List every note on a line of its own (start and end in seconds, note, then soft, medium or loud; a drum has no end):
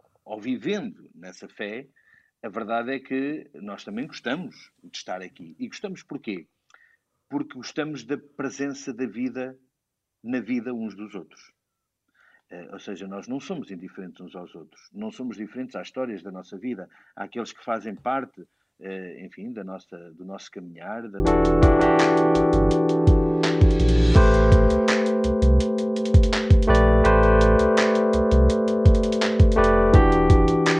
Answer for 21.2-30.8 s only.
21.25 21.76 E1 loud
21.25 21.60 E3 medium
21.25 21.60 D4 medium
21.25 21.61 F#4 medium
21.25 21.61 A4 medium
21.25 closed hi-hat medium
21.45 closed hi-hat soft
21.61 21.78 E3 medium
21.61 21.79 D4 medium
21.61 21.80 F#4 medium
21.61 21.80 G4 medium
21.61 kick medium
21.61 closed hi-hat medium
21.80 21.88 G1 soft
21.80 23.17 E3 medium
21.80 23.17 D4 medium
21.80 23.18 F#4 medium
21.80 23.18 G4 medium
21.80 closed hi-hat medium
21.99 clap loud
21.99 closed hi-hat medium
22.17 closed hi-hat soft
22.35 22.42 G1 soft
22.35 closed hi-hat medium
22.53 22.69 G1 medium
22.53 closed hi-hat soft
22.71 closed hi-hat medium
22.71 reverse cymbal medium
22.89 closed hi-hat soft
23.07 kick medium
23.07 closed hi-hat medium
23.43 clap loud
23.43 closed hi-hat medium
23.61 kick medium
23.61 closed hi-hat soft
23.70 closed hi-hat soft
23.79 24.12 A#1 medium
23.79 closed hi-hat medium
23.89 closed hi-hat medium
24.15 24.66 A1 loud
24.15 25.52 A3 medium
24.15 25.52 G4 medium
24.15 25.52 B4 medium
24.15 25.53 C5 medium
24.15 kick loud
24.15 closed hi-hat medium
24.15 crash medium
24.34 closed hi-hat soft
24.52 kick medium
24.52 closed hi-hat medium
24.70 24.77 C2 soft
24.70 closed hi-hat medium
24.88 clap loud
24.88 closed hi-hat medium
25.06 closed hi-hat soft
25.24 25.31 C2 soft
25.24 closed hi-hat medium
25.42 25.58 C2 medium
25.42 closed hi-hat medium
25.60 closed hi-hat medium
25.78 closed hi-hat soft
25.96 closed hi-hat soft
26.06 closed hi-hat soft
26.14 kick medium
26.14 closed hi-hat medium
26.23 closed hi-hat medium
26.33 clap loud
26.33 closed hi-hat medium
26.51 kick medium
26.51 closed hi-hat soft
26.63 closed hi-hat medium
26.68 27.01 A#1 loud
26.68 27.02 A3 medium
26.68 27.03 G4 medium
26.68 27.03 B4 medium
26.68 27.03 D5 loud
26.75 closed hi-hat medium
27.04 27.55 A1 loud
27.04 28.41 A3 medium
27.04 28.41 G4 medium
27.04 28.42 B4 medium
27.04 28.42 C5 medium
27.04 closed hi-hat medium
27.23 closed hi-hat soft
27.41 closed hi-hat medium
27.59 27.66 C2 soft
27.59 closed hi-hat medium
27.77 clap loud
27.77 closed hi-hat medium
27.95 closed hi-hat soft
28.13 28.20 C2 soft
28.13 closed hi-hat medium
28.31 28.48 C2 medium
28.31 closed hi-hat soft
28.50 closed hi-hat medium
28.68 closed hi-hat soft
28.85 kick medium
28.85 closed hi-hat soft
28.95 closed hi-hat soft
29.03 closed hi-hat medium
29.12 closed hi-hat medium
29.21 clap loud
29.21 closed hi-hat medium
29.40 kick medium
29.40 closed hi-hat soft
29.52 closed hi-hat medium
29.56 29.91 F1 loud
29.56 29.91 A3 medium
29.56 29.92 G4 medium
29.56 29.92 B4 medium
29.56 29.92 D5 medium
29.64 closed hi-hat medium
29.93 30.44 E1 loud
29.93 30.79 E3 medium
29.93 30.79 D4 medium
29.93 30.79 F#4 medium
29.93 30.79 G4 medium
29.93 kick loud
29.93 closed hi-hat medium
30.12 closed hi-hat soft
30.30 kick medium
30.30 closed hi-hat medium
30.48 30.55 G1 soft
30.48 closed hi-hat medium
30.66 clap loud
30.66 closed hi-hat medium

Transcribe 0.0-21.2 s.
ou vivendo nessa fé, a verdade é que nós também gostamos de estar aqui. E gostamos porquê? Porque gostamos da presença da vida na vida uns dos outros. Uh, ou seja, nós não somos indiferentes uns aos outros, não somos diferentes às histórias da nossa vida, àqueles que fazem parte, uh, enfim, da nossa, do nosso caminhar, da